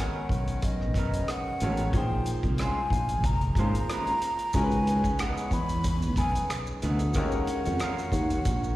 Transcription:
0.00 1.57 D#3 medium
0.00 0.17 F#3 medium
0.00 1.57 G#3 medium
0.00 0.17 B3 medium
0.00 1.58 C#4 medium
0.00 0.18 D#4 medium
0.00 1.58 F#4 medium
0.00 0.18 A#4 medium
0.00 1.58 B4 medium
0.00 0.66 F#5 medium
0.29 0.95 B1 medium
0.29 kick medium
0.29 closed hi-hat medium
0.47 closed hi-hat soft
0.62 1.32 D#5 medium
0.62 kick medium
0.62 closed hi-hat medium
0.81 cross-stick soft
0.94 1.21 F#1 medium
0.94 1.11 F#3 medium
0.94 1.11 B3 soft
0.94 1.12 D#4 medium
0.94 kick medium
0.94 closed hi-hat medium
0.98 1.12 A#4 medium
1.13 closed hi-hat medium
1.28 1.94 F#5 medium
1.28 muted clean electric guitar stroke soft
1.28 cross-stick medium
1.28 closed hi-hat medium
1.60 1.87 A1 medium
1.60 1.94 D#3 soft
1.60 1.83 F#3 medium
1.60 1.94 G#3 soft
1.60 1.83 B3 medium
1.60 1.94 C#4 soft
1.60 1.83 D#4 medium
1.60 1.95 F#4 soft
1.60 1.84 A#4 medium
1.60 1.95 C#5 medium
1.60 closed hi-hat medium
1.77 closed hi-hat soft
1.93 2.19 A#1 loud
1.93 3.53 F3 medium
1.93 3.54 A#3 medium
1.93 3.54 D#4 medium
1.93 3.54 G#4 medium
1.93 3.55 C5 medium
1.93 2.30 G5 medium
1.93 kick loud
1.93 closed hi-hat medium
2.26 closed hi-hat medium
2.43 2.55 C2 medium
2.43 kick medium
2.43 closed hi-hat soft
2.58 2.78 G#3 medium
2.58 2.78 C#4 medium
2.58 2.79 F4 medium
2.58 2.79 C5 medium
2.58 3.27 G#5 medium
2.58 cross-stick medium
2.58 closed hi-hat medium
2.90 3.24 A#1 medium
2.90 kick medium
2.90 closed hi-hat medium
3.09 closed hi-hat soft
3.24 3.50 F1 medium
3.24 3.57 A#5 medium
3.24 kick loud
3.24 closed hi-hat medium
3.41 closed hi-hat soft
3.55 3.70 G#1 medium
3.55 4.54 F3 soft
3.55 3.72 G#3 medium
3.55 4.55 A#3 soft
3.55 3.73 C#4 medium
3.55 4.52 D#4 soft
3.55 4.55 G#4 soft
3.55 4.55 C5 soft
3.55 4.57 A#5 loud
3.55 kick medium
3.55 closed hi-hat medium
3.59 3.73 F4 medium
3.59 3.73 C5 medium
3.75 closed hi-hat soft
3.89 4.11 G#3 medium
3.89 4.11 C#4 medium
3.89 4.12 F4 medium
3.89 4.12 C5 medium
3.89 cross-stick loud
3.89 closed hi-hat medium
4.07 closed hi-hat soft
4.22 closed hi-hat medium
4.39 closed hi-hat soft
4.53 5.06 C#2 loud
4.53 7.11 G#3 medium
4.53 7.12 C#4 medium
4.53 7.11 D#4 medium
4.53 7.12 F#4 medium
4.53 5.22 G#5 loud
4.53 kick loud
4.53 closed hi-hat medium
4.53 maracas medium
4.57 4.63 A#4 medium
4.63 7.16 B4 medium
4.71 closed hi-hat soft
4.71 maracas soft
4.87 closed hi-hat medium
5.04 kick medium
5.04 closed hi-hat soft
5.04 maracas soft
5.19 5.41 E3 medium
5.19 5.42 B3 medium
5.19 5.42 D#4 medium
5.19 5.42 G#4 medium
5.19 5.55 F#5 medium
5.19 finger snap medium
5.19 cross-stick loud
5.19 closed hi-hat medium
5.19 maracas medium
5.37 closed hi-hat soft
5.37 maracas soft
5.51 6.17 E2 medium
5.51 6.20 B5 loud
5.51 kick medium
5.51 closed hi-hat medium
5.51 maracas soft
5.69 closed hi-hat soft
5.69 maracas soft
5.84 kick medium
5.84 closed hi-hat medium
5.84 maracas medium
6.02 closed hi-hat soft
6.02 maracas soft
6.16 6.42 B1 medium
6.16 6.32 E3 medium
6.16 6.33 B3 medium
6.16 6.33 D#4 medium
6.16 6.34 G#4 medium
6.16 6.56 G#5 loud
6.16 kick loud
6.16 closed hi-hat medium
6.16 maracas soft
6.35 closed hi-hat medium
6.35 maracas soft
6.50 finger snap medium
6.50 muted clean electric guitar stroke soft
6.50 cross-stick loud
6.50 closed hi-hat medium
6.50 maracas medium
6.67 maracas soft
6.82 7.15 D2 medium
6.82 7.01 E3 medium
6.82 7.02 B3 medium
6.82 7.02 D#4 medium
6.82 7.03 G#4 medium
6.82 8.76 F#5 medium
6.82 cross-stick soft
6.82 closed hi-hat medium
6.82 maracas soft
6.99 closed hi-hat soft
6.99 maracas soft
7.14 7.41 D#2 loud
7.14 8.76 D#3 medium
7.14 8.76 G#3 medium
7.14 8.76 C#4 medium
7.14 8.76 F#4 medium
7.14 kick loud
7.14 closed hi-hat medium
7.14 maracas medium
7.18 8.76 A#4 medium
7.32 maracas soft
7.47 closed hi-hat medium
7.65 7.78 F2 medium
7.65 closed hi-hat soft
7.65 maracas soft
7.79 7.99 F#3 medium
7.79 8.00 C#4 medium
7.79 8.00 F4 medium
7.79 8.01 A#4 medium
7.79 finger snap medium
7.79 cross-stick loud
7.79 closed hi-hat medium
7.79 maracas medium
7.99 closed hi-hat soft
7.99 maracas soft
8.12 8.38 D#2 medium
8.12 kick medium
8.12 closed hi-hat medium
8.12 maracas soft
8.30 closed hi-hat soft
8.30 maracas soft
8.45 8.71 A#1 medium
8.45 kick loud
8.45 closed hi-hat medium
8.45 maracas medium
8.64 maracas soft

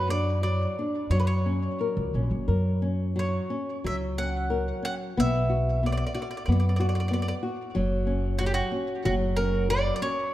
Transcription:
0.00 0.65 F#2 medium
0.00 0.42 F#3 medium
0.09 0.42 D4 medium
0.09 0.42 D5 medium
0.43 0.76 F#3 medium
0.43 1.10 D5 medium
0.79 1.11 D4 soft
1.10 1.66 F#2 medium
1.10 3.14 F#3 medium
1.10 1.18 C#5 medium
1.20 1.26 B4 medium
1.27 2.11 C#5 medium
1.46 1.79 C#4 soft
1.81 2.13 A#4 soft
1.97 2.12 C#2 medium
2.14 2.29 A#1 medium
2.14 2.48 C#4 soft
2.31 2.46 F#1 medium
2.48 3.37 F#2 medium
2.48 2.81 A#4 medium
2.82 3.16 C#4 soft
3.16 3.49 F#3 medium
3.16 3.88 C#5 medium
3.50 3.83 C#4 medium
3.84 4.71 C#2 medium
3.84 5.13 F#3 medium
3.84 3.95 E5 medium
4.18 4.50 C#4 soft
4.18 4.84 F#5 medium
4.50 4.82 A#4 soft
4.83 5.15 C#4 soft
4.83 4.94 F#5 medium
5.17 6.03 B1 medium
5.17 5.82 B3 medium
5.17 5.86 E5 medium
5.49 5.82 F#4 soft
5.83 6.15 B3 medium
5.83 5.91 D5 medium
5.92 5.96 D5 soft
5.97 6.04 D5 medium
6.07 6.12 D5 soft
6.14 6.46 F#4 soft
6.14 6.20 D5 medium
6.22 6.27 D5 soft
6.31 6.35 D5 medium
6.37 6.42 D5 soft
6.46 7.31 F#2 medium
6.46 6.79 B3 medium
6.46 6.50 D5 medium
6.52 6.57 D5 soft
6.60 6.64 D5 soft
6.69 6.72 D5 soft
6.76 7.10 F#4 soft
6.76 6.79 D5 medium
6.80 6.85 D5 soft
6.89 6.93 D5 soft
6.95 6.99 D5 soft
7.00 7.05 D5 soft
7.08 7.42 B3 soft
7.08 7.12 D5 soft
7.13 7.19 D5 medium
7.22 7.27 D5 soft
7.28 7.34 D5 medium
7.43 7.74 F#4 soft
7.75 8.60 F#1 medium
7.75 8.39 F#3 medium
8.07 8.39 C#4 soft
8.39 8.72 F#3 medium
8.39 8.46 F#4 medium
8.46 8.53 G4 medium
8.54 9.04 F#4 medium
8.72 9.03 C#4 medium
9.05 9.90 F#1 medium
9.05 9.69 F#3 medium
9.05 9.14 F#4 medium
9.37 9.69 C#4 soft
9.37 9.67 A#4 medium
9.70 10.01 F#3 soft
9.70 9.95 D5 loud
9.96 10.02 D5 medium
10.02 10.34 C#4 medium
10.02 10.34 C#5 medium

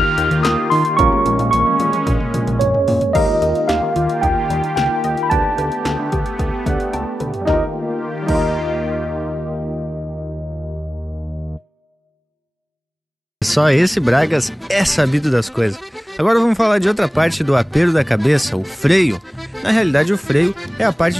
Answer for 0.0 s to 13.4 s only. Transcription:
0.00 0.96 D#3 medium
0.00 3.11 A#3 medium
0.00 0.95 D#4 medium
0.00 0.97 F4 medium
0.00 0.95 G4 medium
0.00 0.95 A#4 medium
0.00 0.40 F6 loud
0.18 0.30 D#2 loud
0.18 closed hi-hat medium
0.31 0.43 D#2 loud
0.31 closed hi-hat soft
0.43 0.57 D#2 loud
0.43 0.72 D#6 medium
0.43 snare loud
0.43 clap loud
0.43 closed hi-hat medium
0.70 0.84 D#3 loud
0.70 0.96 C6 medium
0.70 open hi-hat medium
0.85 closed hi-hat medium
0.97 1.11 A#1 loud
0.97 3.13 G#3 medium
0.97 3.13 C#4 loud
0.97 3.11 C#4 medium
0.97 3.11 F4 medium
0.97 3.11 A#4 medium
0.97 1.50 C#6 loud
0.97 kick loud
0.97 closed hi-hat medium
0.97 high tom medium
1.12 high tom medium
1.26 1.38 A#1 loud
1.26 closed hi-hat medium
1.26 high tom medium
1.39 1.51 A#1 loud
1.39 closed hi-hat medium
1.39 high tom medium
1.51 1.65 A#1 loud
1.51 2.02 C#6 medium
1.51 closed hi-hat medium
1.51 mid tom medium
1.66 mid tom medium
1.80 1.92 A#2 loud
1.80 closed hi-hat medium
1.80 mid tom medium
1.93 closed hi-hat medium
1.93 mid tom medium
2.07 2.19 A#1 loud
2.07 kick loud
2.07 closed hi-hat medium
2.07 mid tom medium
2.20 mid tom medium
2.34 2.46 A#1 medium
2.34 closed hi-hat medium
2.34 mid tom medium
2.47 2.59 A#1 loud
2.47 closed hi-hat soft
2.47 mid tom medium
2.59 2.73 A#1 loud
2.59 3.16 C#5 medium
2.59 closed hi-hat medium
2.59 floor tom loud
2.74 floor tom loud
2.88 3.00 A#2 loud
2.88 floor tom loud
2.88 open hi-hat medium
3.01 closed hi-hat medium
3.01 floor tom loud
3.13 3.27 D#2 loud
3.13 5.29 D#3 medium
3.13 5.29 A#3 medium
3.13 5.27 D#4 medium
3.13 5.29 F4 medium
3.13 7.43 G4 medium
3.13 5.27 G4 medium
3.13 5.27 A#4 medium
3.13 3.70 D#5 medium
3.13 3.39 F5 loud
3.13 kick loud
3.13 closed hi-hat medium
3.13 crash medium
3.42 3.54 D#2 loud
3.42 3.66 D#5 medium
3.42 closed hi-hat medium
3.55 closed hi-hat soft
3.68 3.81 D#2 loud
3.68 3.93 G4 medium
3.68 4.24 F5 medium
3.68 snare loud
3.68 closed hi-hat medium
3.83 3.95 D#3 medium
3.96 4.08 D#2 loud
3.96 4.20 F4 medium
3.96 closed hi-hat medium
4.09 closed hi-hat medium
4.22 4.35 D#2 loud
4.22 4.47 D#4 medium
4.22 4.75 G5 medium
4.22 kick medium
4.22 closed hi-hat medium
4.50 4.62 D#2 loud
4.50 4.74 G3 medium
4.50 closed hi-hat medium
4.64 closed hi-hat soft
4.76 4.89 C#2 loud
4.76 5.01 F5 medium
4.76 5.25 G5 medium
4.76 snare loud
4.76 closed hi-hat medium
5.04 5.16 D#2 medium
5.04 5.28 D#5 medium
5.04 closed hi-hat medium
5.17 closed hi-hat soft
5.23 5.31 B5 medium
5.30 5.43 D2 loud
5.30 7.45 A3 medium
5.30 7.45 B3 medium
5.30 6.64 D4 medium
5.30 6.64 G4 medium
5.30 6.64 B4 medium
5.30 5.55 G5 loud
5.30 6.89 A5 loud
5.30 kick loud
5.30 closed hi-hat medium
5.58 5.70 D2 loud
5.58 5.82 B4 medium
5.58 closed hi-hat medium
5.72 closed hi-hat soft
5.85 5.97 D2 loud
5.85 6.09 A4 medium
5.85 snare loud
5.85 closed hi-hat medium
5.99 6.11 D3 medium
6.12 6.24 D2 medium
6.12 6.36 G4 medium
6.12 kick medium
6.12 closed hi-hat medium
6.26 closed hi-hat soft
6.39 6.51 D2 medium
6.39 6.63 B3 medium
6.39 kick medium
6.39 closed hi-hat medium
6.66 6.78 D2 loud
6.66 6.90 A3 medium
6.66 7.47 D4 medium
6.66 7.46 G4 soft
6.66 7.47 B4 medium
6.66 6.91 F#5 medium
6.66 kick medium
6.66 closed hi-hat medium
6.80 closed hi-hat soft
6.93 7.05 C#2 medium
6.93 7.17 G5 medium
6.93 7.44 A5 medium
6.93 closed hi-hat medium
6.93 high tom medium
7.20 7.32 D2 loud
7.20 7.44 B4 medium
7.20 closed hi-hat medium
7.20 mid tom medium
7.34 closed hi-hat soft
7.34 floor tom medium
7.41 7.59 G3 medium
7.41 7.61 D#4 medium
7.47 7.63 D#2 loud
7.47 10.76 D#3 medium
7.47 10.76 A#3 medium
7.47 7.62 D#4 medium
7.47 10.75 F4 medium
7.47 7.62 G4 medium
7.47 10.75 G4 medium
7.47 7.63 A#4 medium
7.47 7.62 D#5 medium
7.47 kick medium
7.47 snare medium
7.53 7.66 F4 medium
8.22 11.50 G3 medium
8.22 11.54 D#4 medium
8.28 11.56 D#2 medium
8.28 11.56 D#4 medium
8.28 11.56 G4 medium
8.28 11.58 A#4 medium
8.28 11.56 D#5 medium
8.28 kick loud
8.28 crash medium
8.34 11.62 F4 medium

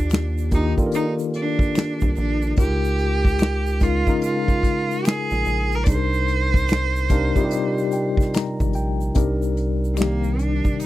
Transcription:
0.00 0.74 D#2 loud
0.00 0.44 D#3 medium
0.00 0.44 A#3 medium
0.00 0.44 D4 medium
0.00 0.52 D4 loud
0.00 0.45 F4 medium
0.00 0.45 G4 medium
0.10 finger snap medium
0.10 snare loud
0.10 closed hi-hat medium
0.10 shaker medium
0.14 finger snap medium
0.38 shaker soft
0.51 0.76 D#3 medium
0.51 0.76 A#3 medium
0.51 0.76 D4 medium
0.51 0.72 D#4 medium
0.51 0.77 F4 medium
0.51 0.77 G4 medium
0.51 kick medium
0.51 closed hi-hat medium
0.51 shaker soft
0.78 2.24 D#3 medium
0.78 2.24 A#3 medium
0.78 2.25 F4 medium
0.78 0.84 A4 medium
0.78 2.24 D5 medium
0.78 kick medium
0.78 shaker soft
0.86 2.28 A#4 medium
0.92 1.13 D#4 medium
0.92 closed hi-hat medium
0.92 shaker medium
1.19 shaker soft
1.34 2.13 D4 medium
1.34 closed hi-hat medium
1.59 kick medium
1.59 shaker soft
1.75 finger snap medium
1.75 snare loud
1.75 closed hi-hat medium
1.75 shaker medium
1.79 finger snap medium
2.01 2.15 C2 medium
2.01 kick medium
2.01 shaker soft
2.15 2.53 A#1 medium
2.15 2.56 D4 medium
2.15 open hi-hat soft
2.15 shaker soft
2.42 shaker soft
2.56 4.04 C#2 loud
2.56 3.73 C#3 medium
2.56 3.73 G#3 medium
2.56 3.73 D#4 medium
2.56 3.73 F4 medium
2.56 3.84 G4 loud
2.56 3.74 A#4 medium
2.56 kick loud
2.56 closed hi-hat medium
2.56 shaker medium
2.84 shaker soft
2.99 closed hi-hat medium
3.25 kick medium
3.25 shaker soft
3.38 finger snap medium
3.38 snare loud
3.38 closed hi-hat medium
3.38 shaker medium
3.43 finger snap loud
3.66 shaker soft
3.80 4.05 C#3 medium
3.80 4.05 G#3 medium
3.80 4.05 D#4 medium
3.80 4.23 F4 loud
3.80 4.06 F4 medium
3.80 4.06 A#4 medium
3.80 kick medium
3.80 closed hi-hat medium
3.80 shaker soft
4.07 5.53 C#3 medium
4.07 5.53 G#3 medium
4.07 5.54 D#4 medium
4.07 5.54 F4 medium
4.07 5.54 A#4 medium
4.07 kick medium
4.07 shaker soft
4.22 5.08 F4 medium
4.22 closed hi-hat medium
4.22 shaker medium
4.48 kick medium
4.48 shaker soft
4.63 kick medium
4.63 closed hi-hat medium
4.91 shaker soft
5.05 5.76 G#4 loud
5.05 finger snap medium
5.05 snare loud
5.05 closed hi-hat medium
5.05 shaker medium
5.09 finger snap medium
5.30 5.44 A#1 medium
5.30 snare soft
5.30 shaker soft
5.45 5.89 A#1 medium
5.45 closed hi-hat medium
5.45 shaker soft
5.72 5.85 A#4 loud
5.72 shaker soft
5.84 7.32 C2 loud
5.84 7.02 C3 medium
5.84 7.02 G3 medium
5.84 5.90 D5 medium
5.84 kick loud
5.84 closed hi-hat medium
5.88 7.03 D4 medium
5.88 7.03 D#4 medium
5.88 5.96 G#4 medium
5.88 8.34 C5 loud
5.88 shaker medium
5.95 7.06 A#4 medium
6.14 shaker soft
6.28 closed hi-hat medium
6.54 kick medium
6.54 shaker soft
6.68 finger snap medium
6.68 snare loud
6.68 closed hi-hat medium
6.68 shaker medium
6.73 finger snap medium
6.96 shaker medium
7.09 7.34 C3 medium
7.09 7.34 G3 medium
7.09 7.34 D4 medium
7.09 7.34 D#4 medium
7.09 7.35 A#4 loud
7.09 7.49 F5 medium
7.09 kick loud
7.09 closed hi-hat medium
7.09 shaker soft
7.36 8.81 C3 medium
7.36 8.82 G3 medium
7.36 8.83 D#4 medium
7.36 7.42 F4 medium
7.36 8.82 D5 medium
7.36 kick medium
7.36 shaker medium
7.45 8.86 G4 loud
7.51 7.90 D#5 medium
7.51 closed hi-hat medium
7.51 shaker medium
7.78 shaker soft
7.92 8.31 G5 medium
7.92 closed hi-hat medium
7.92 shaker soft
8.17 kick medium
8.17 snare soft
8.17 shaker soft
8.34 8.72 A#5 medium
8.34 finger snap medium
8.34 snare loud
8.34 closed hi-hat medium
8.34 shaker medium
8.37 finger snap medium
8.60 8.77 G#1 medium
8.60 kick medium
8.60 shaker soft
8.73 9.11 A#1 medium
8.73 9.13 G5 medium
8.73 closed hi-hat soft
8.73 shaker soft
9.01 shaker soft
9.15 10.61 C2 loud
9.15 9.92 C3 medium
9.15 9.92 G3 medium
9.15 9.92 D4 medium
9.15 9.93 D#4 medium
9.15 9.93 A#4 medium
9.15 kick loud
9.15 closed hi-hat medium
9.15 shaker medium
9.42 shaker soft
9.57 closed hi-hat medium
9.84 shaker soft
9.94 10.86 C3 medium
9.94 10.01 C4 medium
9.94 finger snap medium
9.94 closed hi-hat medium
9.94 shaker medium
9.98 10.86 D#3 medium
9.98 10.86 G3 medium
9.98 10.42 A#3 medium
9.98 10.86 G4 medium
9.98 10.86 D5 medium
9.98 snare loud
10.02 finger snap medium
10.24 shaker soft
10.39 10.81 D4 medium
10.39 closed hi-hat medium
10.65 kick medium
10.65 shaker soft
10.80 10.86 D#4 medium
10.80 closed hi-hat medium
10.80 shaker medium

